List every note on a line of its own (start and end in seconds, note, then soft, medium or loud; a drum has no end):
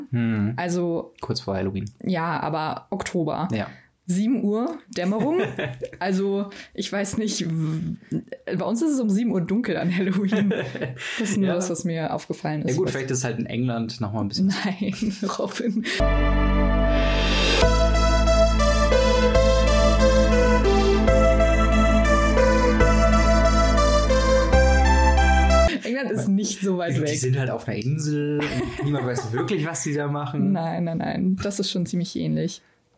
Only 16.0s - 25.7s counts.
16.00 17.60 G1 medium
16.00 17.58 G3 medium
16.00 17.59 B3 medium
16.00 17.59 D4 medium
16.00 17.59 A4 medium
16.00 17.59 D5 medium
16.00 17.53 E5 medium
16.76 reverse cymbal medium
17.62 19.32 A1 medium
17.62 24.49 A3 medium
17.62 25.68 C4 medium
17.62 25.68 E4 medium
17.62 24.49 A4 medium
17.62 18.18 B4 medium
17.62 17.87 E5 medium
17.62 17.87 E5 loud
17.62 21.04 E5 medium
17.94 18.19 E5 medium
17.94 18.20 E5 medium
18.27 18.52 E5 medium
18.59 18.84 D5 medium
18.91 19.25 B4 medium
18.91 19.33 C5 medium
19.34 21.05 A1 medium
19.34 19.60 C5 loud
19.34 20.99 E5 medium
19.67 19.92 D5 loud
19.67 19.92 D5 medium
19.99 20.25 C5 medium
20.32 20.57 B4 medium
20.64 20.98 G4 medium
21.07 22.78 A1 medium
21.07 21.63 C5 medium
21.07 24.49 D5 medium
21.07 21.33 E5 loud
21.40 21.65 E5 loud
21.40 21.65 E5 medium
21.72 21.97 E5 medium
22.04 22.30 D5 medium
22.37 22.70 B4 loud
22.37 22.70 B4 medium
22.37 22.78 C5 medium
22.80 24.51 A1 medium
22.80 24.44 B4 medium
22.80 23.05 E5 medium
22.80 23.05 E5 loud
23.12 23.37 E5 medium
23.12 23.38 E5 medium
23.45 23.70 E5 medium
23.77 24.02 D5 medium
24.09 24.43 C5 medium
24.53 25.68 C2 medium
24.53 25.68 G3 medium
24.53 25.68 G4 medium
24.53 25.09 C5 medium
24.53 25.68 E5 medium
24.53 24.78 G5 loud
24.85 25.10 A5 loud
24.85 25.10 A5 medium
25.17 25.42 G5 medium
25.17 25.43 G5 medium
25.50 25.68 E5 medium
25.50 25.68 E5 loud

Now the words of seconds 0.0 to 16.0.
Mhm. Also. Kurz vor Halloween. Ja, aber Oktober. Ja. 7 Uhr Dämmerung. also, ich weiß nicht, bei uns ist es um 7 Uhr dunkel an Halloween. Das ist nur ja. das, was mir aufgefallen ist. Ja gut, vielleicht ist es halt in England noch mal ein bisschen. Nein, Robin.